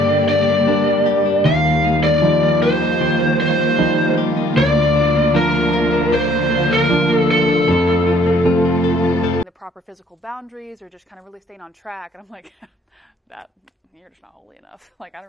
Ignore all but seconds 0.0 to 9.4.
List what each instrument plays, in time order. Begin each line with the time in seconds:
Already playing: grand piano G2 D3 G3 A#3, clean electric guitar G2 D4 G4, string section D3 G3 A#3 G4, lead electric guitar D5
0.09 clean electric guitar A#3
0.28 clean electric guitar D4, lead electric guitar D5
0.48 clean electric guitar A#3
0.67 grand piano G3 A#3 D4, clean electric guitar D4
0.86 clean electric guitar A#3
1.06 clean electric guitar G4
1.26 clean electric guitar D4
1.44 grand piano D#2, string section D#3 A#3 F4, clean electric guitar D#3 G4, lead electric guitar F5
1.65 clean electric guitar A#3
1.84 clean electric guitar D#4
2.04 clean electric guitar A#3, lead electric guitar D5
2.22 grand piano F3 G3 D#4, clean electric guitar D#4
2.43 clean electric guitar A#3
2.62 clean electric guitar G4, lead electric guitar C5
2.82 clean electric guitar D#4
3.01 clean electric guitar D#3 G4
3.20 clean electric guitar A#3
3.40 clean electric guitar D#4, lead electric guitar C5
3.59 clean electric guitar A#3
3.78 grand piano F3 G3 D#4, clean electric guitar D#4
3.98 clean electric guitar A#3
4.18 clean electric guitar G4
4.37 clean electric guitar D#4
4.56 grand piano D2, string section D3 F3, clean electric guitar D3 A#4, lead electric guitar D5
4.76 clean electric guitar A#3
4.96 clean electric guitar D4
5.15 clean electric guitar A#3
5.34 grand piano F3 A#3 D4, clean electric guitar D4, lead electric guitar A#4
5.54 clean electric guitar A#3
5.73 clean electric guitar A#4
5.92 clean electric guitar D4
6.12 clean electric guitar D3 A#4, lead electric guitar C5
6.32 clean electric guitar A#3
6.51 clean electric guitar D4
6.70 clean electric guitar A#3, lead electric guitar A#4
6.89 grand piano F3 A#3 D4, clean electric guitar D4
7.09 clean electric guitar A#3
7.15 lead electric guitar A4
7.31 lead electric guitar A4
7.48 clean electric guitar D4
7.68 grand piano F2, string section C3 A3 A4, clean electric guitar F3 A4
7.87 clean electric guitar C4
8.07 clean electric guitar F4
8.26 clean electric guitar C4
8.45 grand piano F3 A3 C4, clean electric guitar F4
8.65 clean electric guitar C4
8.84 clean electric guitar A4
9.04 clean electric guitar F4
9.23 clean electric guitar F3 A4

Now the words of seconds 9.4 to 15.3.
the proper physical boundaries, or just kind of really staying on track. And I'm like, that you're just not holy enough. Like, I don't